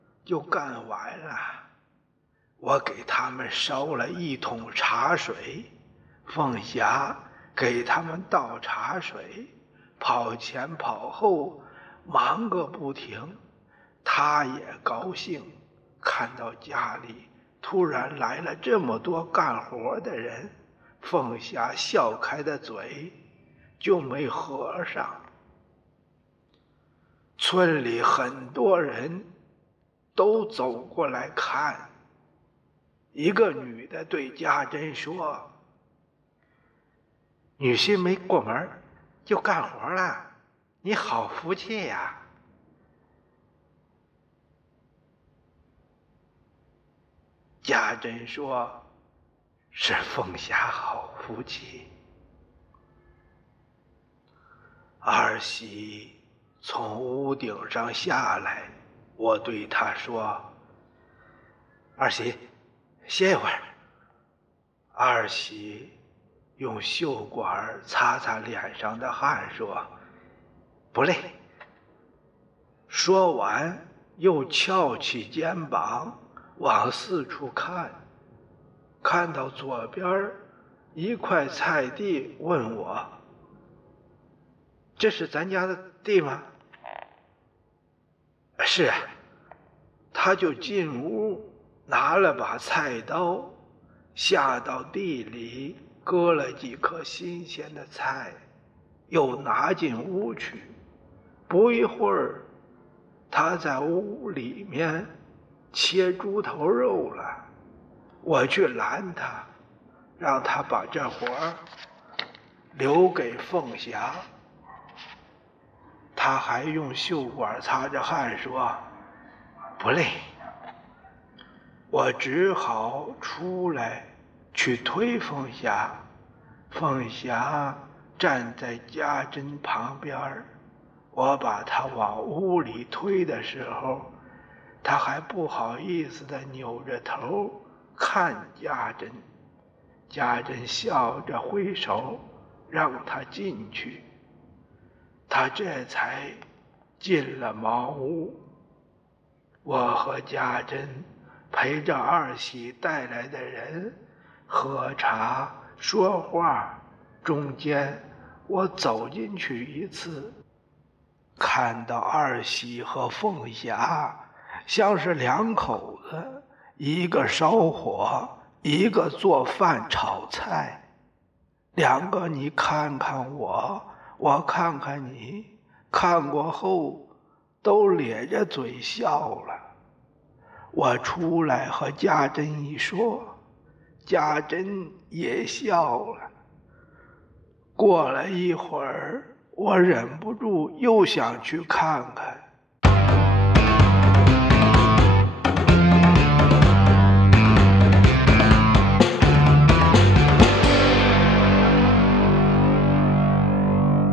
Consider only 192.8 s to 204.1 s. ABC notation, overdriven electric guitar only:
X:1
M:4/4
L:1/8
Q:1/4=127
K:Gmix
V:1 name="Overdriven electric guitar" clef=bass
G,,3 A,, G,,2 C, A,,- | A,, G,, z2 F,2 D,2 | G,,3 A,, G,,2 C, A,,- | A,, G,, z D,2 E, G,, D, |
[G,,D,G,B,D] [G,,D,G,B,D]6- [G,,D,G,B,D]- | [G,,D,G,B,D]8 |]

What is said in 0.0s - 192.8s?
就干完了，我给他们烧了一桶茶水，凤霞给他们倒茶水，跑前跑后，忙个不停。他也高兴，看到家里突然来了这么多干活的人，凤霞笑开的嘴就没合上。村里很多人。都走过来看。一个女的对家珍说：“女婿没过门就干活了，你好福气呀。”家珍说：“是凤霞好福气。”儿媳从屋顶上下来。我对他说：“二喜，歇一会儿。”二喜用袖管擦擦脸上的汗，说：“不累。”说完，又翘起肩膀往四处看，看到左边一块菜地，问我：“这是咱家的地吗？”是，他就进屋拿了把菜刀，下到地里割了几颗新鲜的菜，又拿进屋去。不一会儿，他在屋里面切猪头肉了。我去拦他，让他把这活儿留给凤霞。他还用袖管擦着汗说：“不累。”我只好出来去推凤霞。凤霞站在家珍旁边我把她往屋里推的时候，他还不好意思的扭着头看家珍。家珍笑着挥手让他进去。他这才进了茅屋。我和家珍陪着二喜带来的人喝茶说话，中间我走进去一次，看到二喜和凤霞像是两口子，一个烧火，一个做饭炒菜，两个你看看我。我看看你，看过后都咧着嘴笑了。我出来和家珍一说，家珍也笑了。过了一会儿，我忍不住又想去看看，